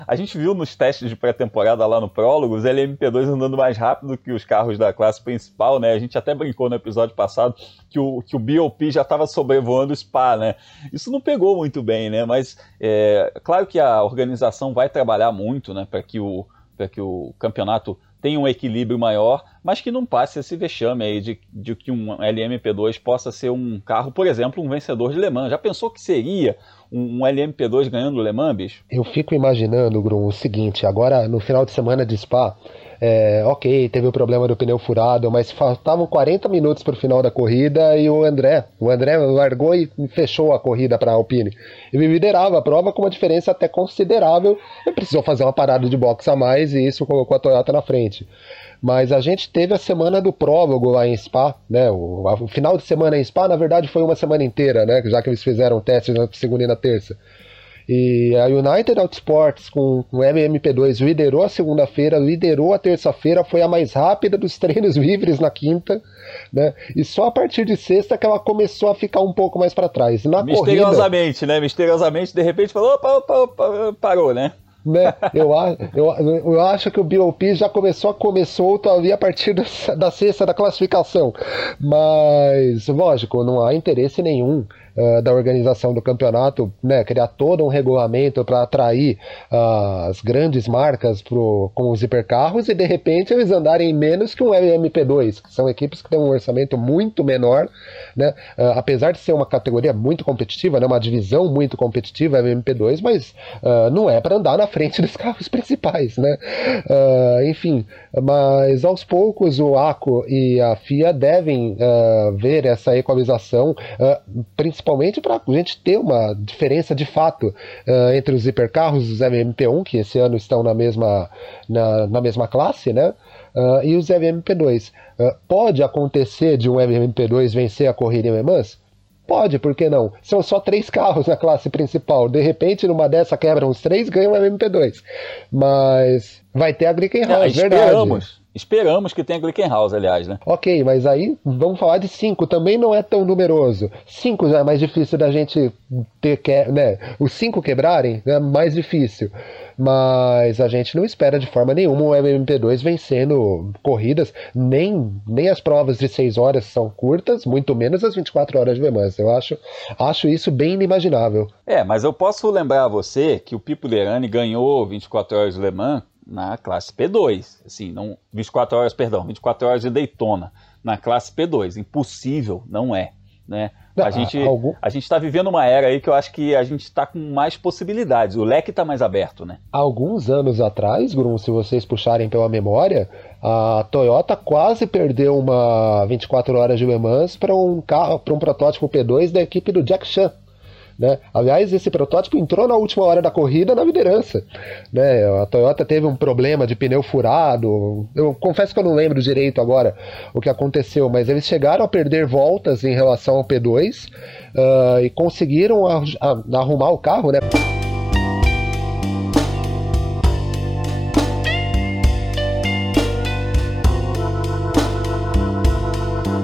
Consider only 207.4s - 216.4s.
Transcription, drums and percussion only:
207.51 snare loud
207.51 ride medium
207.82 ride medium
208.12 kick medium
208.12 ride medium
208.43 kick loud
208.43 ride medium
208.73 ride medium
209.03 ride medium
209.33 snare loud
209.33 ride medium
209.64 ride medium
209.94 kick medium
209.94 ride medium
210.24 kick loud
210.24 ride medium
210.54 ride medium
210.84 snare soft
210.84 ride medium
211.14 snare loud
211.14 ride medium
211.44 ride medium
211.74 kick medium
211.74 ride medium
212.03 kick loud
212.03 ride medium
212.33 ride medium
212.63 ride medium
212.94 snare loud
212.94 ride medium
213.25 ride medium
213.54 kick medium
213.54 snare soft
213.54 ride medium
213.84 kick loud
213.84 ride medium
214.15 ride medium
214.44 ride medium
214.74 snare loud
214.74 ride medium
215.04 ride medium
215.34 kick medium
215.34 ride medium
215.64 kick loud
215.64 ride medium
215.94 ride medium
216.25 ride medium

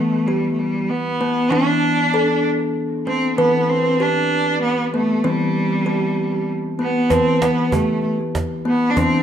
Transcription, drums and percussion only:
7.11 cajon bass medium
7.11 cajon slap soft
7.42 cajon slap medium
7.72 cajon bass medium
8.04 cajon slap soft
8.20 cajon slap soft
8.35 cajon bass medium
8.35 cajon slap medium
8.66 cajon slap soft
8.97 cajon bass medium
8.97 cajon slap soft

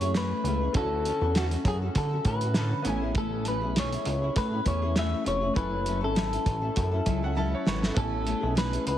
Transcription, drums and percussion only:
0.01 closed hi-hat medium
0.14 snare loud
0.14 closed hi-hat medium
0.45 closed hi-hat medium
0.74 kick loud
0.74 closed hi-hat medium
1.05 closed hi-hat medium
1.35 snare loud
1.35 closed hi-hat medium
1.51 closed hi-hat soft
1.65 kick medium
1.65 closed hi-hat medium
1.95 kick medium
1.95 snare soft
1.95 closed hi-hat medium
2.25 kick medium
2.25 closed hi-hat medium
2.41 closed hi-hat medium
2.54 snare loud
2.54 closed hi-hat medium
2.85 closed hi-hat medium
3.15 kick loud
3.15 closed hi-hat medium
3.45 closed hi-hat medium
3.76 snare medium
3.76 closed hi-hat medium
3.93 closed hi-hat soft
4.05 closed hi-hat medium
4.36 kick medium
4.36 snare soft
4.36 closed hi-hat medium
4.66 kick medium
4.66 closed hi-hat medium
4.96 snare loud
4.96 closed hi-hat medium
5.26 closed hi-hat medium
5.56 kick loud
5.56 closed hi-hat medium
5.86 closed hi-hat medium
6.16 snare medium
6.16 closed hi-hat medium
6.33 closed hi-hat medium
6.46 kick medium
6.46 closed hi-hat medium
6.76 kick medium
6.76 closed hi-hat medium
7.06 kick medium
7.06 closed hi-hat medium
7.67 snare medium
7.83 snare medium
7.97 kick loud
7.97 closed hi-hat medium
8.27 closed hi-hat medium
8.57 snare medium
8.57 closed hi-hat medium
8.73 closed hi-hat soft
8.87 closed hi-hat medium

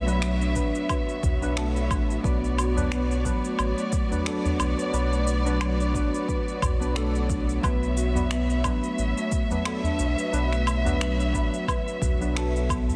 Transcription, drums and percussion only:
0.08 cabasa soft
0.22 finger snap loud
0.22 cabasa soft
0.42 cabasa soft
0.56 kick medium
0.56 cabasa medium
0.75 cabasa soft
0.89 kick medium
0.89 cabasa soft
0.89 low woodblock medium
1.09 cabasa soft
1.23 kick loud
1.23 udu medium
1.23 cabasa medium
1.43 cabasa soft
1.57 finger snap loud
1.57 cabasa soft
1.76 cabasa soft
1.91 kick loud
1.91 cabasa medium
1.91 low woodblock medium
2.11 cabasa soft
2.24 kick loud
2.24 cabasa soft
2.44 cabasa soft
2.58 cabasa medium
2.58 low woodblock medium
2.77 udu medium
2.77 cabasa soft
2.92 finger snap loud
2.92 cabasa soft
3.11 cabasa soft
3.25 kick medium
3.25 cabasa medium
3.45 cabasa soft
3.59 cabasa soft
3.59 low woodblock medium
3.78 cabasa soft
3.93 kick loud
3.93 cabasa medium
4.12 udu loud
4.12 cabasa soft
4.26 finger snap loud
4.26 cabasa soft
4.45 udu medium
4.45 cabasa soft
4.60 cabasa medium
4.60 low woodblock medium
4.79 cabasa soft
4.94 cabasa soft
5.13 cabasa soft
5.27 cabasa medium
5.46 cabasa soft
5.61 finger snap medium
5.61 cabasa soft
5.61 low woodblock medium
5.80 cabasa soft
5.95 kick medium
5.95 cabasa medium
6.15 cabasa soft
6.29 kick medium
6.29 cabasa soft
6.48 cabasa soft
6.62 kick loud
6.62 udu medium
6.62 cabasa medium
6.62 low woodblock medium
6.82 cabasa soft
6.96 finger snap medium
6.96 cabasa soft
7.15 cabasa soft
7.30 kick loud
7.30 cabasa medium
7.49 cabasa soft
7.63 kick loud
7.63 cabasa soft
7.63 low woodblock medium
7.83 cabasa soft
7.97 cabasa medium
8.15 udu medium
8.15 cabasa soft
8.31 finger snap loud
8.31 cabasa soft
8.50 cabasa soft
8.64 kick medium
8.64 cabasa medium
8.64 low woodblock medium
8.84 cabasa soft
8.98 cabasa soft
9.17 cabasa soft
9.32 kick medium
9.32 cabasa medium
9.50 udu medium
9.50 cabasa soft
9.65 finger snap loud
9.65 cabasa soft
9.65 low woodblock medium
9.83 udu medium
9.83 cabasa soft
9.99 cabasa medium
10.18 cabasa soft
10.34 cabasa soft
10.53 finger snap soft
10.53 cabasa soft
10.67 cabasa medium
10.67 low woodblock medium
10.85 udu medium
10.85 cabasa soft
11.01 finger snap loud
11.01 cabasa soft
11.20 cabasa soft
11.34 kick medium
11.34 cabasa medium
11.54 cabasa soft
11.68 kick medium
11.68 cabasa soft
11.68 low woodblock medium
11.88 cabasa soft
12.02 kick loud
12.02 udu medium
12.02 cabasa medium
12.22 cabasa soft
12.37 finger snap loud
12.37 cabasa soft
12.56 cabasa soft
12.69 kick loud
12.69 cabasa medium
12.69 low woodblock medium
12.88 udu medium
12.88 cabasa soft

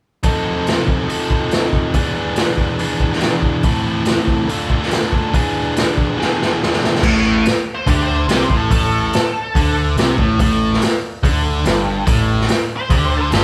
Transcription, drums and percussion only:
0.23 kick medium
0.23 open hi-hat soft
0.67 snare medium
0.67 open hi-hat soft
0.88 kick medium
1.10 open hi-hat soft
1.30 kick medium
1.51 snare medium
1.51 open hi-hat soft
1.73 kick medium
1.94 kick medium
1.94 open hi-hat soft
2.36 snare medium
2.36 open hi-hat soft
2.58 kick medium
2.79 open hi-hat soft
3.00 kick medium
3.12 snare soft
3.20 snare medium
3.20 open hi-hat soft
3.42 kick medium
3.63 kick medium
3.63 open hi-hat soft
4.05 snare medium
4.05 open hi-hat soft
4.27 kick medium
4.49 open hi-hat soft
4.70 kick medium
4.82 snare soft
4.91 snare medium
4.91 open hi-hat soft
5.12 kick medium
5.34 kick medium
5.34 open hi-hat soft
5.76 snare loud
5.76 open hi-hat soft
5.97 kick medium
6.21 snare soft
6.42 snare medium
6.63 snare medium
6.73 snare medium
6.84 snare medium
6.95 snare medium
7.03 kick loud
7.03 crash loud
7.45 snare loud
7.45 open hi-hat medium
7.87 kick loud
7.87 open hi-hat medium
8.29 snare loud
8.29 open hi-hat medium
8.50 kick medium
8.71 kick loud
8.71 open hi-hat medium
9.13 snare loud
9.13 open hi-hat soft
9.55 kick medium
9.55 open hi-hat soft
9.97 snare loud
9.97 open hi-hat soft
10.10 snare soft
10.18 kick loud
10.39 kick loud
10.39 open hi-hat medium
10.73 snare soft
10.81 snare loud
10.81 open hi-hat soft
11.23 kick loud
11.23 open hi-hat medium
11.65 snare loud
11.65 open hi-hat medium
12.07 kick loud
12.07 open hi-hat medium
12.41 snare soft
12.48 snare loud
12.48 open hi-hat medium
12.90 kick medium
12.90 open hi-hat soft
13.32 snare loud
13.32 open hi-hat soft

